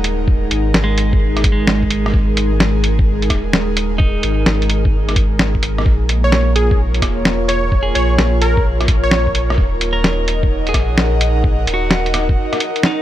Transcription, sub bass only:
Already playing: D#1
0.51 G#1
0.74 G#1
2.14 G#1
3.30 D#1
4.23 G#1
4.46 G#1
5.86 A#1
7.02 E1
7.95 A#1
8.19 A#1
9.58 D#1
10.74 A#1
11.67 D#1
11.90 D#1

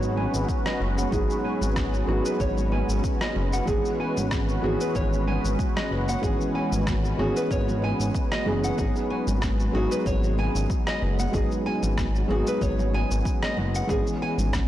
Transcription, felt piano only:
Already playing: F#3 G#3 B3 D#4 G#4
1.10 F#3 G#3 B3 D#4 G#4
2.06 F#3 G#3 B3 D#4 G#4
3.65 E3 G#3 B3 C#4
3.69 G#4
4.61 E3 G#3 B3 C#4 G#4
6.21 E3 G#3 B3 C#4
6.25 G#4
7.17 E3 G#3 B3 C#4
7.21 G#4
8.46 E3 G#3 B3 C#4 G#4
8.77 F#3 G#3 B3 D#4 G#4
9.72 F#3 G#3 B3 D#4
9.76 G#4
11.31 F#3 G#3 B3 D#4
11.35 G#4
12.28 F#3 G#3 B3 D#4 G#4
13.87 E3 G#3 B3 C#4 G#4

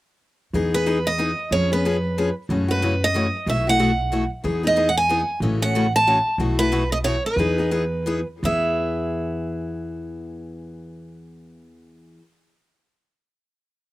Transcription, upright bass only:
0.53 E2
1.51 F2
2.49 F#2
3.46 B1
4.44 E2
5.40 A1
6.38 B1
7.36 E2
8.43 E2

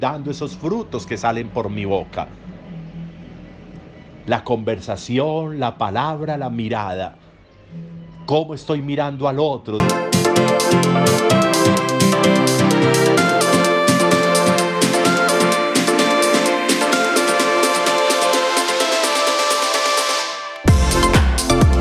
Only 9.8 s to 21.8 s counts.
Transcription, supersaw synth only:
Already playing: F4 A4 C5
10.25 F4 A4 D5
10.60 F4 A4 C5
10.95 F4 A4 D5
11.30 E4 G4 C5
11.65 E4 G4 C5
12.12 E4 G4 D5
12.59 E4 G4 D5
12.71 E4 G4 A#4
13.06 E4 G4 D5
13.18 F4 A4 C5
13.53 F4 A4 C5
14.00 F4 A4 D5
14.11 F4 A4 C5
14.47 F4 A4 C5
14.93 F4 A4 D5
15.05 F4 A4 C5
15.40 F4 A4 C5
15.87 F4 A4 D5
15.99 F4 A4 C5
16.34 F4 A4 C5
16.81 F4 A4 D5
16.93 F4 A4 C5
17.28 F4 A4 C5
17.40 F4 A4 C5
17.75 F4 A4 C5
17.86 F4 A4 C5
18.22 F4 A4 C5
18.33 F4 A4 C5
18.68 F4 A4 C5
18.80 E4 A4 C5
19.04 E4 A4 C5
19.27 E4 A4 C5
19.50 E4 A4 C5
19.74 E4 A4 C5
19.97 E4 A4 C5
20.68 F4 A4 C5
21.03 F4 A4 C5
21.50 F4 A4 D5

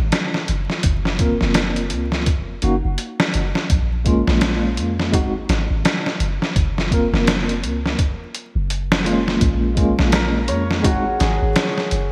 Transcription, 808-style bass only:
0.00 G#1
0.49 F#1
0.84 F#1
1.42 F#1
1.92 C#2
2.27 F#1
2.63 F#1
2.85 F#1
3.35 F#1
3.71 A#1
4.28 A#1
4.78 F2
5.14 G#1
5.49 G#1
5.70 G#1
6.20 F#1
6.56 F#1
7.13 F#1
7.63 C#2
8.55 F#1
9.42 A#1
9.99 A#1
10.49 F2
10.85 G#1
11.21 G#1
11.42 G#1
11.92 F#1

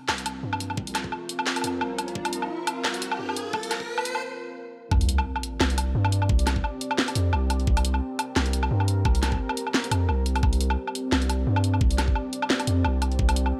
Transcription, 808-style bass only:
0.09 C2
0.43 G2
0.77 C2
1.64 F2
1.81 C2
2.15 C2
2.84 C2
3.19 G2
3.53 C2
4.92 C2
5.61 C2
5.95 G2
6.29 C2
7.16 F2
7.33 C2
7.67 C2
8.36 C2
8.71 G2
9.05 C2
9.91 F2
10.09 C2
10.43 C2
11.12 C2
11.47 G2
11.81 C2
12.67 F2
12.85 C2
13.19 C2

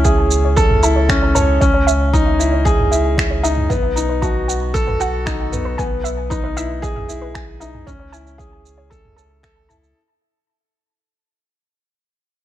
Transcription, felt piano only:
Already playing: C#4 E4
0.04 G#4
0.56 A4
0.83 E4
1.09 C#4
1.35 C#5
1.61 C#4
2.13 D#4
2.39 E4
2.65 G#4
2.91 E4
3.43 D#4
3.70 B3
3.96 D#4
4.22 F#4
4.74 A4
5.00 F#4
5.26 D#4
5.52 B3
5.78 B3
6.30 D#4
6.57 E4
6.82 G#4
7.09 E4
7.61 D#4
7.87 C#4
8.12 E4
8.38 G#4
8.91 A4
9.16 A4
9.43 A4
9.69 E4

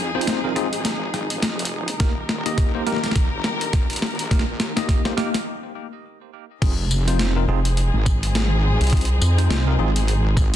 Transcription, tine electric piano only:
0.15 C4 D#4 F4 C5
0.44 C4 D#4 F4 A#4
0.56 C4 D#4 F4 G#4
2.00 A#3 D#4 G4 A#4
2.46 A#3 D#4 G4 D#5
2.75 A#3 D#4 G4 C5
2.86 A#3 D#4 G4 A#4
4.31 A#3 D#4 G4 A#4
4.76 A#3 D#4 G4 D#5
5.05 A#3 D#4 G4 C5
5.17 A#3 D#4 G4 A#4
6.62 C4 D#4 F4 G#4
7.07 C4 D#4 F4 C5
7.36 C4 D#4 F4 A#4
7.48 C4 D#4 F4 G#4
8.93 C4 D#4 F4 G#4
9.38 C4 D#4 F4 C5
9.67 C4 D#4 F4 A#4
9.79 C4 D#4 F4 G#4

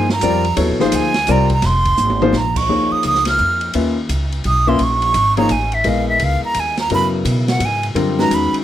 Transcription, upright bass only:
Already playing: G2
0.23 F2
0.57 D#2
0.69 A#1
0.82 G#1
0.93 D2
1.28 C2
1.63 F1
1.98 G#1
2.33 A#1
2.69 D#2
2.92 muted upright bass stroke
3.04 C#2
3.39 F2
3.75 D#2
4.09 C#2
4.45 B1
4.79 A#1
5.14 G#1
5.50 A1
5.85 A#1
6.20 C#2
6.43 muted upright bass stroke
6.55 D#2
6.91 F#2
7.25 B2
7.60 G#2
7.95 F#2
8.30 E2
8.54 muted upright bass stroke

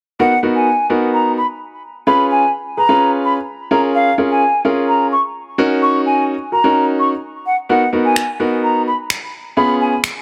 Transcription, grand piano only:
0.19 B3 D#4 F#4 A#4
0.43 B3 D#4 F#4 A#4
0.90 B3 D#4 F#4 A#4
2.07 C#4 F4 G#4 B4
2.77 G#4 B4
2.89 C#4 F4 G#4 B4
3.71 C#4 F4 G#4 A#4
4.18 C#4 F4 G#4 A#4
4.65 C#4 F4 G#4 A#4
5.58 C#4 D#4 F#4 A#4
6.52 F#4 A#4
6.64 C#4 D#4 F#4 A#4
7.69 B3 D#4 F#4 A#4
7.93 B3 D#4 F#4 A#4
8.40 B3 D#4 F#4 A#4
9.57 B3 C#4 F4 G#4

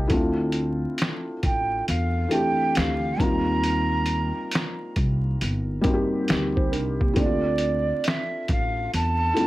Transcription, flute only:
1.45 G5
1.88 F5
2.32 G5
2.77 F5
3.21 A#5
7.18 D5
8.07 E5
8.51 F5
8.95 A5

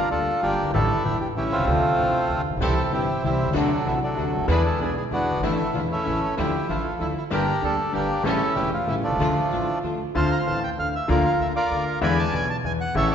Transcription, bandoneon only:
0.11 D4 F4 A4
0.43 A#3 D4 G4
0.74 D4 E4 A4
1.05 G4
1.21 G4
1.37 C#4 E4 G4
1.52 A3 C4 F4
2.62 C4 E4 A4
2.85 A4
2.93 C4 E4 G4
3.25 G3 C4 E4
3.57 F#3 A3 D4
3.87 E4
4.03 F#3 A3 D4
4.50 D4 G#4 B4
4.66 A4
4.81 G#4
4.97 G#4
5.13 B3 D4 F#4
5.44 A3 E4
5.74 F4
5.91 A3 C#4 E4
6.38 E4 G4
6.69 A3 F4
7.01 E4
7.18 E4
7.33 D4 G4 A#4
7.64 D4 A4
7.94 A#3 D4 G4
8.25 C#4 E4 A4
8.56 G4
8.73 F4
8.88 E4
9.04 F3 A3 D4
10.16 C5 F5 A5
10.32 A#5
10.47 A5
10.63 G5
10.79 F5
10.95 E5
11.10 F4 A#4 D5
11.25 F5
11.41 E5
11.56 F4 A#4 D5
12.03 D5 G#5 B5
12.19 A5
12.35 G#5
12.50 A5
12.66 G#5
12.81 F#5
12.96 A4 C#5 E5

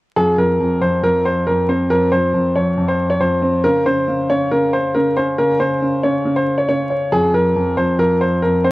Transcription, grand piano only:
0.16 F2
0.38 F2
0.60 F2
0.81 F2
1.03 F2
1.47 F2
1.69 C4
1.90 F2
2.13 F2
2.34 F2
2.56 F2
2.77 F2
3.20 F2
3.42 C4
3.65 C#3
3.86 C#3
4.08 C#3
4.30 C#3
4.51 C#3
4.95 C#3
5.17 C#4
5.38 C#3
5.60 C#3
5.82 C#3
6.04 C#3
6.25 C#3
6.69 C#3
6.90 C#5
7.12 F2
7.33 F2
7.56 F2
7.77 F2
7.99 F2
8.43 F2
8.64 C4

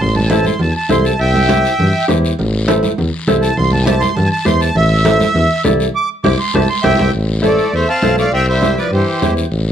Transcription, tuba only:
0.02 A1
0.60 E2
0.90 C2
1.20 C2
1.79 G2
2.09 E2
2.39 A1
2.98 E2
3.27 C2
3.57 C2
4.17 G2
4.46 E2
4.75 A1
5.35 E2
5.65 C2
6.24 C2
6.54 C2
6.84 C2
7.00 C2
7.14 A1
7.73 E2
8.02 B1
8.32 C2
8.91 G2
9.22 E2
9.51 A1

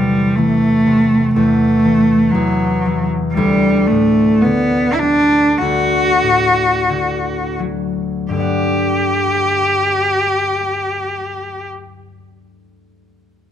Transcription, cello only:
Already playing: G3
0.36 A3
1.34 A3
2.31 F#3
3.33 G3
3.87 A3
4.42 B3
4.93 E4
4.99 D4
5.58 F#4
8.32 G4

